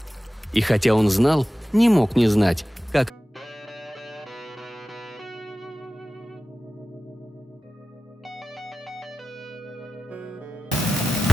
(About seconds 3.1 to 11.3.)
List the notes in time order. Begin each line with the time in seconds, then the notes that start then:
Already playing: B2 C#3 F#3 A3 D#4
3.35 A4 D5
3.68 A4 D5
3.95 B2 C#3 F#3 A3 D#4 A4 D5
4.26 F#4 B4
4.57 F#4 B4
4.89 F#4 B4
5.19 F#4
7.62 B2 G#3 B3 C#4 D#5
8.25 F#5
8.42 D5
8.57 F#5
8.72 D5
8.87 F#5
9.02 D5
9.19 B4
10.10 F#3
10.40 D3
10.72 F#3
11.02 G#3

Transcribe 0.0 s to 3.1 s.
И хотя он знал, не мог не знать, как